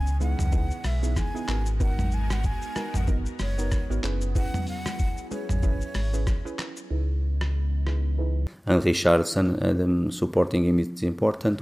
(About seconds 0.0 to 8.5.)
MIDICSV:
0, 0, Header, 1, 6, 480
1, 0, Start_track
1, 0, Tempo, 638298
1, 1355, Time_signature, 4, 2, 24, 8
1, 6369, End_track
2, 0, Start_track
2, 0, Title_t, "Flute"
2, 0, Program_c, 0, 73
2, 0, Note_on_c, 0, 80, 103
2, 131, Note_off_c, 0, 80, 0
2, 167, Note_on_c, 0, 78, 99
2, 647, Note_on_c, 0, 76, 89
2, 659, Note_off_c, 0, 78, 0
2, 889, Note_on_c, 0, 80, 98
2, 900, Note_off_c, 0, 76, 0
2, 1261, Note_off_c, 0, 80, 0
2, 1370, Note_on_c, 0, 78, 103
2, 1610, Note_on_c, 0, 80, 97
2, 1621, Note_off_c, 0, 78, 0
2, 1749, Note_on_c, 0, 78, 92
2, 1760, Note_off_c, 0, 80, 0
2, 1848, Note_on_c, 0, 80, 99
2, 1860, Note_off_c, 0, 78, 0
2, 2230, Note_on_c, 0, 78, 88
2, 2241, Note_off_c, 0, 80, 0
2, 2323, Note_off_c, 0, 78, 0
2, 2332, Note_on_c, 0, 75, 86
2, 2384, Note_off_c, 0, 75, 0
2, 2569, Note_on_c, 0, 73, 84
2, 3012, Note_off_c, 0, 73, 0
2, 3289, Note_on_c, 0, 78, 117
2, 3506, Note_off_c, 0, 78, 0
2, 3527, Note_on_c, 0, 78, 112
2, 3971, Note_off_c, 0, 78, 0
2, 4006, Note_on_c, 0, 73, 96
2, 4930, Note_off_c, 0, 73, 0
2, 6369, End_track
3, 0, Start_track
3, 0, Title_t, "Synth pluck"
3, 0, Program_c, 1, 84
3, 152, Note_on_c, 1, 59, 75
3, 153, Note_on_c, 1, 63, 70
3, 155, Note_on_c, 1, 64, 70
3, 157, Note_on_c, 1, 68, 88
3, 339, Note_off_c, 1, 59, 0
3, 340, Note_off_c, 1, 63, 0
3, 341, Note_off_c, 1, 64, 0
3, 342, Note_off_c, 1, 68, 0
3, 391, Note_on_c, 1, 59, 92
3, 393, Note_on_c, 1, 63, 84
3, 395, Note_on_c, 1, 64, 90
3, 396, Note_on_c, 1, 68, 104
3, 579, Note_off_c, 1, 59, 0
3, 579, Note_off_c, 1, 63, 0
3, 581, Note_off_c, 1, 64, 0
3, 581, Note_off_c, 1, 68, 0
3, 771, Note_on_c, 1, 59, 77
3, 773, Note_on_c, 1, 63, 70
3, 775, Note_on_c, 1, 64, 74
3, 776, Note_on_c, 1, 68, 84
3, 938, Note_off_c, 1, 59, 0
3, 939, Note_off_c, 1, 63, 0
3, 939, Note_off_c, 1, 64, 0
3, 940, Note_off_c, 1, 68, 0
3, 1012, Note_on_c, 1, 59, 78
3, 1013, Note_on_c, 1, 63, 72
3, 1014, Note_on_c, 1, 64, 74
3, 1016, Note_on_c, 1, 68, 86
3, 1104, Note_off_c, 1, 59, 0
3, 1105, Note_off_c, 1, 63, 0
3, 1113, Note_on_c, 1, 59, 91
3, 1114, Note_on_c, 1, 63, 87
3, 1116, Note_on_c, 1, 66, 84
3, 1118, Note_on_c, 1, 70, 102
3, 1179, Note_off_c, 1, 64, 0
3, 1180, Note_off_c, 1, 68, 0
3, 1338, Note_off_c, 1, 59, 0
3, 1339, Note_off_c, 1, 63, 0
3, 1340, Note_off_c, 1, 66, 0
3, 1340, Note_off_c, 1, 70, 0
3, 1353, Note_on_c, 1, 59, 93
3, 1355, Note_on_c, 1, 63, 83
3, 1357, Note_on_c, 1, 66, 86
3, 1358, Note_on_c, 1, 70, 102
3, 1802, Note_off_c, 1, 59, 0
3, 1803, Note_off_c, 1, 63, 0
3, 1804, Note_off_c, 1, 66, 0
3, 1804, Note_off_c, 1, 70, 0
3, 2072, Note_on_c, 1, 59, 76
3, 2073, Note_on_c, 1, 63, 75
3, 2075, Note_on_c, 1, 66, 72
3, 2076, Note_on_c, 1, 70, 88
3, 2259, Note_off_c, 1, 59, 0
3, 2260, Note_off_c, 1, 63, 0
3, 2261, Note_off_c, 1, 66, 0
3, 2261, Note_off_c, 1, 70, 0
3, 2313, Note_on_c, 1, 59, 90
3, 2314, Note_on_c, 1, 63, 86
3, 2316, Note_on_c, 1, 66, 83
3, 2317, Note_on_c, 1, 70, 105
3, 2500, Note_off_c, 1, 59, 0
3, 2500, Note_off_c, 1, 63, 0
3, 2501, Note_off_c, 1, 66, 0
3, 2502, Note_off_c, 1, 70, 0
3, 2693, Note_on_c, 1, 59, 77
3, 2694, Note_on_c, 1, 63, 70
3, 2695, Note_on_c, 1, 66, 69
3, 2697, Note_on_c, 1, 70, 85
3, 2859, Note_off_c, 1, 59, 0
3, 2859, Note_off_c, 1, 63, 0
3, 2860, Note_off_c, 1, 66, 0
3, 2861, Note_off_c, 1, 70, 0
3, 2933, Note_on_c, 1, 59, 76
3, 2934, Note_on_c, 1, 63, 71
3, 2936, Note_on_c, 1, 66, 74
3, 2937, Note_on_c, 1, 70, 92
3, 3033, Note_on_c, 1, 61, 97
3, 3035, Note_on_c, 1, 64, 88
3, 3036, Note_on_c, 1, 68, 89
3, 3037, Note_on_c, 1, 71, 104
3, 3098, Note_off_c, 1, 59, 0
3, 3099, Note_off_c, 1, 63, 0
3, 3100, Note_off_c, 1, 66, 0
3, 3101, Note_off_c, 1, 70, 0
3, 3258, Note_off_c, 1, 61, 0
3, 3259, Note_off_c, 1, 64, 0
3, 3259, Note_off_c, 1, 68, 0
3, 3260, Note_off_c, 1, 71, 0
3, 3272, Note_on_c, 1, 61, 94
3, 3273, Note_on_c, 1, 64, 84
3, 3275, Note_on_c, 1, 68, 89
3, 3276, Note_on_c, 1, 71, 100
3, 3721, Note_off_c, 1, 61, 0
3, 3722, Note_off_c, 1, 64, 0
3, 3723, Note_off_c, 1, 68, 0
3, 3723, Note_off_c, 1, 71, 0
3, 3992, Note_on_c, 1, 61, 77
3, 3994, Note_on_c, 1, 64, 75
3, 3995, Note_on_c, 1, 68, 72
3, 3997, Note_on_c, 1, 71, 83
3, 4179, Note_off_c, 1, 61, 0
3, 4180, Note_off_c, 1, 64, 0
3, 4181, Note_off_c, 1, 68, 0
3, 4182, Note_off_c, 1, 71, 0
3, 4232, Note_on_c, 1, 61, 93
3, 4234, Note_on_c, 1, 64, 84
3, 4235, Note_on_c, 1, 68, 83
3, 4237, Note_on_c, 1, 71, 101
3, 4419, Note_off_c, 1, 61, 0
3, 4420, Note_off_c, 1, 64, 0
3, 4421, Note_off_c, 1, 68, 0
3, 4422, Note_off_c, 1, 71, 0
3, 4611, Note_on_c, 1, 61, 74
3, 4613, Note_on_c, 1, 64, 70
3, 4614, Note_on_c, 1, 68, 69
3, 4616, Note_on_c, 1, 71, 83
3, 4778, Note_off_c, 1, 61, 0
3, 4779, Note_off_c, 1, 64, 0
3, 4779, Note_off_c, 1, 68, 0
3, 4780, Note_off_c, 1, 71, 0
3, 4851, Note_on_c, 1, 61, 79
3, 4853, Note_on_c, 1, 64, 74
3, 4854, Note_on_c, 1, 68, 72
3, 4856, Note_on_c, 1, 71, 87
3, 5018, Note_off_c, 1, 61, 0
3, 5019, Note_off_c, 1, 64, 0
3, 5019, Note_off_c, 1, 68, 0
3, 5020, Note_off_c, 1, 71, 0
3, 5192, Note_on_c, 1, 63, 90
3, 5194, Note_on_c, 1, 64, 82
3, 5195, Note_on_c, 1, 68, 84
3, 5197, Note_on_c, 1, 71, 99
3, 5641, Note_off_c, 1, 63, 0
3, 5642, Note_off_c, 1, 64, 0
3, 5643, Note_off_c, 1, 68, 0
3, 5644, Note_off_c, 1, 71, 0
3, 5913, Note_on_c, 1, 63, 79
3, 5914, Note_on_c, 1, 64, 71
3, 5916, Note_on_c, 1, 68, 69
3, 5917, Note_on_c, 1, 71, 84
3, 6100, Note_off_c, 1, 63, 0
3, 6100, Note_off_c, 1, 64, 0
3, 6101, Note_off_c, 1, 68, 0
3, 6102, Note_off_c, 1, 71, 0
3, 6152, Note_on_c, 1, 63, 93
3, 6154, Note_on_c, 1, 64, 84
3, 6155, Note_on_c, 1, 68, 83
3, 6157, Note_on_c, 1, 71, 98
3, 6339, Note_off_c, 1, 63, 0
3, 6340, Note_off_c, 1, 64, 0
3, 6341, Note_off_c, 1, 68, 0
3, 6342, Note_off_c, 1, 71, 0
3, 6369, End_track
4, 0, Start_track
4, 0, Title_t, "Analog synth pad"
4, 0, Program_c, 2, 89
4, 0, Note_on_c, 2, 49, 80
4, 0, Note_on_c, 2, 52, 90
4, 0, Note_on_c, 2, 56, 75
4, 0, Note_on_c, 2, 59, 74
4, 0, Note_on_c, 2, 61, 74
4, 1085, Note_off_c, 2, 49, 0
4, 1085, Note_off_c, 2, 52, 0
4, 1085, Note_off_c, 2, 59, 0
4, 1097, Note_off_c, 2, 61, 0
4, 1115, Note_on_c, 2, 63, 77
4, 1116, Note_on_c, 2, 59, 96
4, 1116, Note_on_c, 2, 66, 79
4, 1117, Note_on_c, 2, 70, 76
4, 3004, Note_off_c, 2, 56, 0
4, 3016, Note_off_c, 2, 63, 0
4, 3016, Note_off_c, 2, 66, 0
4, 3017, Note_off_c, 2, 70, 0
4, 3037, Note_on_c, 2, 54, 90
4, 3037, Note_on_c, 2, 64, 82
4, 3038, Note_on_c, 2, 61, 78
4, 3039, Note_on_c, 2, 68, 82
4, 5166, Note_off_c, 2, 59, 0
4, 5174, Note_off_c, 2, 54, 0
4, 5175, Note_off_c, 2, 61, 0
4, 5175, Note_off_c, 2, 64, 0
4, 5175, Note_off_c, 2, 68, 0
4, 5196, Note_on_c, 2, 56, 72
4, 5196, Note_on_c, 2, 59, 72
4, 5197, Note_on_c, 2, 49, 78
4, 5197, Note_on_c, 2, 52, 85
4, 5197, Note_on_c, 2, 75, 73
4, 6369, Note_off_c, 2, 49, 0
4, 6369, Note_off_c, 2, 52, 0
4, 6369, Note_off_c, 2, 56, 0
4, 6369, Note_off_c, 2, 59, 0
4, 6369, Note_off_c, 2, 75, 0
4, 6369, End_track
5, 0, Start_track
5, 0, Title_t, "Sub bass"
5, 0, Program_c, 3, 38
5, 0, Note_on_c, 3, 37, 110
5, 265, Note_off_c, 3, 37, 0
5, 294, Note_on_c, 3, 37, 98
5, 538, Note_off_c, 3, 37, 0
5, 634, Note_on_c, 3, 35, 99
5, 905, Note_off_c, 3, 35, 0
5, 1114, Note_on_c, 3, 32, 103
5, 1900, Note_off_c, 3, 32, 0
5, 2213, Note_on_c, 3, 32, 91
5, 2457, Note_off_c, 3, 32, 0
5, 2554, Note_on_c, 3, 30, 93
5, 2825, Note_off_c, 3, 30, 0
5, 2933, Note_on_c, 3, 32, 93
5, 3005, Note_off_c, 3, 32, 0
5, 3034, Note_on_c, 3, 30, 99
5, 3377, Note_off_c, 3, 30, 0
5, 4133, Note_on_c, 3, 32, 101
5, 4377, Note_off_c, 3, 32, 0
5, 4473, Note_on_c, 3, 32, 105
5, 4745, Note_off_c, 3, 32, 0
5, 5193, Note_on_c, 3, 37, 87
5, 6369, Note_off_c, 3, 37, 0
5, 6369, End_track
6, 0, Start_track
6, 0, Title_t, "Drums"
6, 49, Note_on_c, 9, 82, 58
6, 125, Note_off_c, 9, 82, 0
6, 155, Note_on_c, 9, 82, 59
6, 157, Note_on_c, 9, 63, 78
6, 230, Note_off_c, 9, 82, 0
6, 232, Note_off_c, 9, 63, 0
6, 292, Note_on_c, 9, 45, 89
6, 298, Note_on_c, 9, 82, 90
6, 367, Note_off_c, 9, 45, 0
6, 373, Note_off_c, 9, 82, 0
6, 390, Note_on_c, 9, 82, 73
6, 394, Note_on_c, 9, 64, 87
6, 395, Note_on_c, 9, 36, 118
6, 466, Note_off_c, 9, 82, 0
6, 469, Note_off_c, 9, 64, 0
6, 470, Note_off_c, 9, 36, 0
6, 530, Note_on_c, 9, 82, 56
6, 606, Note_off_c, 9, 82, 0
6, 631, Note_on_c, 9, 46, 59
6, 631, Note_on_c, 9, 82, 55
6, 632, Note_on_c, 9, 63, 70
6, 635, Note_on_c, 9, 37, 87
6, 706, Note_off_c, 9, 46, 0
6, 706, Note_off_c, 9, 82, 0
6, 708, Note_off_c, 9, 63, 0
6, 710, Note_off_c, 9, 37, 0
6, 775, Note_on_c, 9, 82, 84
6, 850, Note_off_c, 9, 82, 0
6, 874, Note_on_c, 9, 82, 78
6, 875, Note_on_c, 9, 36, 91
6, 876, Note_on_c, 9, 37, 86
6, 876, Note_on_c, 9, 64, 84
6, 949, Note_off_c, 9, 82, 0
6, 950, Note_off_c, 9, 36, 0
6, 951, Note_off_c, 9, 37, 0
6, 951, Note_off_c, 9, 64, 0
6, 1023, Note_on_c, 9, 82, 51
6, 1098, Note_off_c, 9, 82, 0
6, 1115, Note_on_c, 9, 37, 81
6, 1115, Note_on_c, 9, 39, 86
6, 1120, Note_on_c, 9, 82, 50
6, 1190, Note_off_c, 9, 37, 0
6, 1190, Note_off_c, 9, 39, 0
6, 1196, Note_off_c, 9, 82, 0
6, 1247, Note_on_c, 9, 82, 88
6, 1322, Note_off_c, 9, 82, 0
6, 1355, Note_on_c, 9, 36, 123
6, 1355, Note_on_c, 9, 82, 82
6, 1430, Note_off_c, 9, 36, 0
6, 1430, Note_off_c, 9, 82, 0
6, 1492, Note_on_c, 9, 63, 69
6, 1496, Note_on_c, 9, 45, 96
6, 1496, Note_on_c, 9, 82, 52
6, 1568, Note_off_c, 9, 63, 0
6, 1571, Note_off_c, 9, 45, 0
6, 1572, Note_off_c, 9, 82, 0
6, 1589, Note_on_c, 9, 82, 48
6, 1664, Note_off_c, 9, 82, 0
6, 1733, Note_on_c, 9, 37, 119
6, 1733, Note_on_c, 9, 82, 88
6, 1737, Note_on_c, 9, 63, 77
6, 1808, Note_off_c, 9, 37, 0
6, 1808, Note_off_c, 9, 82, 0
6, 1812, Note_off_c, 9, 63, 0
6, 1830, Note_on_c, 9, 82, 72
6, 1837, Note_on_c, 9, 36, 94
6, 1905, Note_off_c, 9, 82, 0
6, 1912, Note_off_c, 9, 36, 0
6, 1969, Note_on_c, 9, 82, 58
6, 2044, Note_off_c, 9, 82, 0
6, 2073, Note_on_c, 9, 82, 59
6, 2074, Note_on_c, 9, 37, 96
6, 2077, Note_on_c, 9, 63, 76
6, 2148, Note_off_c, 9, 82, 0
6, 2150, Note_off_c, 9, 37, 0
6, 2152, Note_off_c, 9, 63, 0
6, 2211, Note_on_c, 9, 45, 90
6, 2217, Note_on_c, 9, 82, 88
6, 2286, Note_off_c, 9, 45, 0
6, 2292, Note_off_c, 9, 82, 0
6, 2309, Note_on_c, 9, 82, 69
6, 2314, Note_on_c, 9, 64, 86
6, 2315, Note_on_c, 9, 36, 123
6, 2385, Note_off_c, 9, 82, 0
6, 2389, Note_off_c, 9, 64, 0
6, 2390, Note_off_c, 9, 36, 0
6, 2449, Note_on_c, 9, 82, 55
6, 2524, Note_off_c, 9, 82, 0
6, 2549, Note_on_c, 9, 46, 56
6, 2549, Note_on_c, 9, 82, 60
6, 2552, Note_on_c, 9, 63, 71
6, 2553, Note_on_c, 9, 37, 87
6, 2625, Note_off_c, 9, 46, 0
6, 2625, Note_off_c, 9, 82, 0
6, 2627, Note_off_c, 9, 63, 0
6, 2628, Note_off_c, 9, 37, 0
6, 2693, Note_on_c, 9, 82, 85
6, 2768, Note_off_c, 9, 82, 0
6, 2792, Note_on_c, 9, 82, 79
6, 2794, Note_on_c, 9, 37, 86
6, 2795, Note_on_c, 9, 36, 89
6, 2797, Note_on_c, 9, 64, 82
6, 2867, Note_off_c, 9, 82, 0
6, 2869, Note_off_c, 9, 37, 0
6, 2870, Note_off_c, 9, 36, 0
6, 2872, Note_off_c, 9, 64, 0
6, 2942, Note_on_c, 9, 82, 51
6, 3017, Note_off_c, 9, 82, 0
6, 3034, Note_on_c, 9, 39, 85
6, 3040, Note_on_c, 9, 82, 49
6, 3109, Note_off_c, 9, 39, 0
6, 3115, Note_off_c, 9, 82, 0
6, 3167, Note_on_c, 9, 82, 88
6, 3242, Note_off_c, 9, 82, 0
6, 3274, Note_on_c, 9, 82, 83
6, 3275, Note_on_c, 9, 36, 117
6, 3349, Note_off_c, 9, 82, 0
6, 3350, Note_off_c, 9, 36, 0
6, 3413, Note_on_c, 9, 63, 71
6, 3416, Note_on_c, 9, 45, 94
6, 3417, Note_on_c, 9, 82, 54
6, 3488, Note_off_c, 9, 63, 0
6, 3491, Note_off_c, 9, 45, 0
6, 3492, Note_off_c, 9, 82, 0
6, 3510, Note_on_c, 9, 46, 47
6, 3510, Note_on_c, 9, 82, 48
6, 3585, Note_off_c, 9, 46, 0
6, 3585, Note_off_c, 9, 82, 0
6, 3653, Note_on_c, 9, 37, 119
6, 3654, Note_on_c, 9, 82, 87
6, 3656, Note_on_c, 9, 63, 77
6, 3729, Note_off_c, 9, 37, 0
6, 3729, Note_off_c, 9, 82, 0
6, 3731, Note_off_c, 9, 63, 0
6, 3750, Note_on_c, 9, 82, 70
6, 3757, Note_on_c, 9, 36, 96
6, 3825, Note_off_c, 9, 82, 0
6, 3832, Note_off_c, 9, 36, 0
6, 3889, Note_on_c, 9, 82, 56
6, 3964, Note_off_c, 9, 82, 0
6, 3993, Note_on_c, 9, 82, 59
6, 3996, Note_on_c, 9, 63, 77
6, 4069, Note_off_c, 9, 82, 0
6, 4071, Note_off_c, 9, 63, 0
6, 4131, Note_on_c, 9, 45, 91
6, 4137, Note_on_c, 9, 82, 90
6, 4206, Note_off_c, 9, 45, 0
6, 4212, Note_off_c, 9, 82, 0
6, 4229, Note_on_c, 9, 82, 68
6, 4232, Note_on_c, 9, 64, 84
6, 4235, Note_on_c, 9, 36, 116
6, 4305, Note_off_c, 9, 82, 0
6, 4307, Note_off_c, 9, 64, 0
6, 4310, Note_off_c, 9, 36, 0
6, 4370, Note_on_c, 9, 82, 57
6, 4445, Note_off_c, 9, 82, 0
6, 4470, Note_on_c, 9, 46, 60
6, 4470, Note_on_c, 9, 82, 59
6, 4471, Note_on_c, 9, 63, 72
6, 4474, Note_on_c, 9, 37, 89
6, 4545, Note_off_c, 9, 46, 0
6, 4545, Note_off_c, 9, 82, 0
6, 4547, Note_off_c, 9, 63, 0
6, 4549, Note_off_c, 9, 37, 0
6, 4613, Note_on_c, 9, 82, 82
6, 4688, Note_off_c, 9, 82, 0
6, 4712, Note_on_c, 9, 82, 78
6, 4714, Note_on_c, 9, 37, 86
6, 4715, Note_on_c, 9, 36, 87
6, 4715, Note_on_c, 9, 64, 80
6, 4788, Note_off_c, 9, 82, 0
6, 4790, Note_off_c, 9, 36, 0
6, 4790, Note_off_c, 9, 37, 0
6, 4790, Note_off_c, 9, 64, 0
6, 4862, Note_on_c, 9, 82, 50
6, 4937, Note_off_c, 9, 82, 0
6, 4954, Note_on_c, 9, 37, 81
6, 4954, Note_on_c, 9, 39, 81
6, 4960, Note_on_c, 9, 82, 46
6, 5029, Note_off_c, 9, 37, 0
6, 5029, Note_off_c, 9, 39, 0
6, 5035, Note_off_c, 9, 82, 0
6, 5087, Note_on_c, 9, 82, 88
6, 5162, Note_off_c, 9, 82, 0
6, 5574, Note_on_c, 9, 37, 106
6, 5649, Note_off_c, 9, 37, 0
6, 5915, Note_on_c, 9, 37, 86
6, 5990, Note_off_c, 9, 37, 0
6, 6369, End_track
0, 0, End_of_file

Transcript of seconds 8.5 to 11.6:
and Richardson um, supporting him is important.